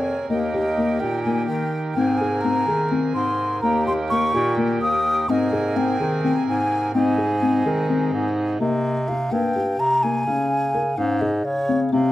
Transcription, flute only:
0.00 0.27 C#5 medium
0.29 1.02 D#5 medium
1.00 1.22 G5 medium
1.23 1.46 G#5 medium
1.46 1.80 G5 medium
1.94 2.19 G5 medium
2.17 2.43 G#5 medium
2.41 2.90 A#5 medium
3.14 3.59 C6 medium
3.62 3.84 A#5 medium
3.87 3.93 C6 medium
4.10 4.54 C#6 medium
4.82 5.31 D#6 medium
5.29 5.78 D#5 medium
5.77 6.24 G5 medium
6.24 6.46 G5 medium
6.48 6.91 G#5 medium
6.94 8.33 G#5 medium
8.61 9.10 D#5 medium
9.08 9.33 F5 medium
9.32 9.81 G5 medium
9.80 10.04 A#5 medium
10.03 10.99 G#5 medium
10.98 11.22 F5 medium
11.21 11.46 D#5 medium
11.45 11.80 C#5 medium
11.93 12.11 F5 medium

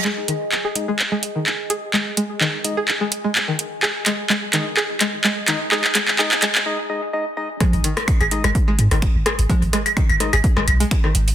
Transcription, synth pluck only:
0.05 0.07 G#3 loud
0.28 0.32 D#3 medium
0.65 0.67 G#4 loud
0.88 0.90 G#3 loud
1.12 1.14 G#3 loud
1.36 1.39 D#3 medium
1.70 1.72 G#4 loud
1.94 1.96 G#3 loud
2.17 2.19 G#3 loud
2.41 2.45 D#3 medium
2.77 2.79 G#4 loud
3.01 3.03 G#3 loud
3.24 3.26 G#3 loud
3.48 3.51 D#3 medium
3.83 3.85 G#4 loud
4.06 4.08 G#3 medium
4.30 4.32 G#3 medium
4.53 4.57 D#3 medium
4.77 4.79 G#4 loud
5.01 5.03 G#3 medium
5.24 5.27 G#3 loud
5.48 5.52 D#3 medium
5.72 5.74 G#4 loud
5.95 5.97 G#3 loud
6.19 6.21 G#4 loud
6.42 6.45 G#3 loud
7.61 7.63 G#3 loud
7.84 7.88 D#3 medium
8.21 8.23 G#4 loud
8.44 8.46 G#3 loud
8.68 8.70 G#3 loud
8.91 8.95 D#3 medium
9.26 9.28 G#4 loud
9.49 9.52 G#3 loud
9.73 9.75 G#3 loud
9.97 10.01 D#3 medium
10.33 10.35 G#4 loud
10.57 10.59 G#3 loud
10.80 10.82 G#3 loud
11.04 11.07 D#3 medium

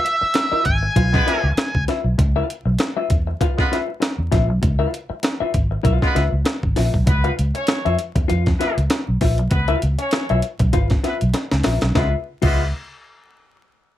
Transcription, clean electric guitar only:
0.05 muted clean electric guitar stroke soft
0.21 muted clean electric guitar stroke soft
0.35 muted clean electric guitar stroke soft
0.52 0.65 F4 medium
0.52 0.65 B4 medium
0.52 0.65 E5 medium
0.66 muted clean electric guitar stroke soft
0.83 muted clean electric guitar stroke soft
0.96 1.15 F4 medium
0.96 1.13 B4 medium
0.96 1.12 F5 medium
1.13 muted clean electric guitar stroke medium
1.26 1.42 F4 medium
1.26 1.42 B4 medium
1.26 1.43 E5 medium
1.44 muted clean electric guitar stroke soft
1.58 muted clean electric guitar stroke soft
1.88 2.04 F4 medium
1.88 2.04 B4 medium
1.88 2.03 E5 medium
2.04 muted clean electric guitar stroke medium
2.18 muted clean electric guitar stroke medium
2.36 2.47 F4 medium
2.36 2.47 B4 medium
2.36 2.48 F5 medium
2.48 muted clean electric guitar stroke soft
2.66 muted clean electric guitar stroke soft
2.80 muted clean electric guitar stroke soft
2.97 3.09 F4 medium
2.97 3.10 B4 medium
2.97 3.10 E5 medium
3.27 muted clean electric guitar stroke medium
3.41 3.60 F4 medium
3.41 3.57 B4 medium
3.41 3.57 F5 loud
3.58 muted clean electric guitar stroke soft
3.72 3.87 F4 medium
3.72 3.87 B4 medium
3.72 3.87 E5 medium
3.88 muted clean electric guitar stroke medium
4.00 muted clean electric guitar stroke soft
4.32 4.47 F4 medium
4.32 4.47 B4 medium
4.32 4.48 E5 medium
4.49 muted clean electric guitar stroke medium
4.62 muted clean electric guitar stroke soft
4.79 4.91 F4 medium
4.79 4.92 B4 medium
4.79 4.93 F5 medium
4.92 muted clean electric guitar stroke soft
5.10 muted clean electric guitar stroke medium
5.23 muted clean electric guitar stroke soft
5.40 5.53 F4 medium
5.40 5.53 B4 medium
5.40 5.54 E5 medium
5.71 muted clean electric guitar stroke soft
5.83 6.05 F4 medium
5.83 6.01 B4 medium
5.83 6.01 F5 loud
6.01 muted clean electric guitar stroke medium
6.15 6.31 F4 medium
6.15 6.31 B4 medium
6.15 6.30 E5 medium
6.31 muted clean electric guitar stroke soft
6.45 muted clean electric guitar stroke soft
6.76 6.92 F4 medium
6.76 6.92 B4 medium
6.76 6.92 E5 medium
6.93 muted clean electric guitar stroke soft
7.06 muted clean electric guitar stroke soft
7.24 7.36 F4 medium
7.24 7.36 B4 medium
7.24 7.38 F5 medium
7.37 muted clean electric guitar stroke soft
7.55 muted clean electric guitar stroke soft
7.68 muted clean electric guitar stroke soft
7.85 7.98 F4 medium
7.85 7.98 B4 medium
7.85 7.98 E5 medium
7.99 muted clean electric guitar stroke soft
8.16 muted clean electric guitar stroke medium
8.28 8.48 F4 medium
8.28 8.46 B4 medium
8.28 8.46 F5 medium
8.47 muted clean electric guitar stroke medium
8.60 8.75 F4 medium
8.60 8.76 B4 medium
8.60 8.76 E5 medium
8.78 muted clean electric guitar stroke soft
8.91 muted clean electric guitar stroke soft
9.21 9.37 F4 medium
9.21 9.37 B4 medium
9.21 9.37 E5 medium
9.40 muted clean electric guitar stroke medium
9.52 muted clean electric guitar stroke soft
9.68 9.81 F4 medium
9.68 9.82 B4 medium
9.68 9.82 F5 medium
9.82 muted clean electric guitar stroke soft
9.99 muted clean electric guitar stroke soft
10.13 muted clean electric guitar stroke soft
10.30 10.42 F4 medium
10.30 10.42 B4 medium
10.30 10.42 E5 loud
10.43 muted clean electric guitar stroke soft
10.60 muted clean electric guitar stroke medium
10.73 10.93 F4 medium
10.73 10.90 B4 loud
10.73 10.90 F5 medium
10.90 muted clean electric guitar stroke soft
11.03 11.20 F4 medium
11.03 11.20 B4 medium
11.03 11.19 E5 medium
11.20 muted clean electric guitar stroke soft
11.34 muted clean electric guitar stroke soft
11.64 11.80 F4 medium
11.64 11.81 B4 medium
11.64 11.80 E5 medium
11.81 muted clean electric guitar stroke medium
11.95 12.15 F4 medium
11.95 12.16 B4 medium
11.95 12.16 E5 medium
12.42 12.59 F4 medium
12.42 12.60 B4 medium
12.42 12.60 E5 medium

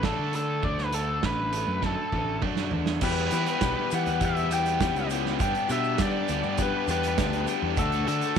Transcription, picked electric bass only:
0.00 0.15 A1 medium
0.19 0.60 D3 medium
0.63 1.19 D2 medium
1.23 1.64 A1 medium
1.68 1.95 F#2 medium
2.12 2.40 A1 medium
2.43 2.69 F#2 medium
2.73 2.99 E2 medium
3.02 3.29 E2 loud
3.32 3.46 E3 medium
3.62 3.75 B1 medium
3.92 4.08 E3 medium
4.07 4.95 E2 medium
4.95 5.36 C#2 medium
5.40 5.54 G2 loud
5.70 5.96 B2 medium
5.99 6.13 G3 medium
6.29 6.43 D2 loud
6.44 6.71 G2 medium
6.88 7.15 E2 medium
7.18 7.45 D2 medium
7.62 7.76 E2 loud
7.78 8.04 D2 loud
8.08 8.21 D3 medium

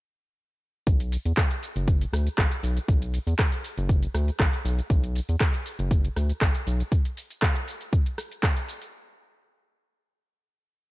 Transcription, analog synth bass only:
0.87 1.17 B1 loud
1.25 1.33 E2 medium
1.76 2.05 F#1 loud
2.13 2.29 D2 medium
2.38 2.46 B1 medium
2.63 2.79 B1 medium
2.88 3.19 B1 medium
3.27 3.34 E2 medium
3.78 4.07 F#1 loud
4.14 4.30 D2 medium
4.40 4.48 B1 medium
4.65 4.81 B1 loud
4.90 5.20 B1 loud
5.29 5.36 E2 medium
5.79 6.09 F#1 loud
6.16 6.32 D2 medium
6.41 6.49 B1 medium
6.67 6.82 B1 loud

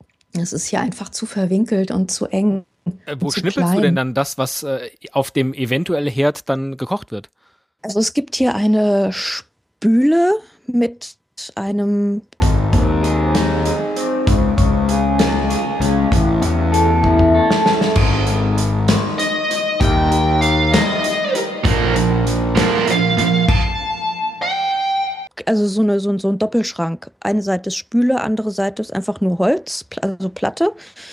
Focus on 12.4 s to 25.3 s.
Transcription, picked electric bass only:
12.42 12.75 G#1 medium
12.73 13.70 D#2 medium
14.27 14.51 C#2 medium
14.58 15.54 C#2 medium
15.80 16.05 C#2 medium
16.11 16.41 A1 medium
16.41 17.38 E2 medium
17.96 18.92 G#1 medium
19.81 20.77 D#2 medium
21.65 22.60 A#1 medium

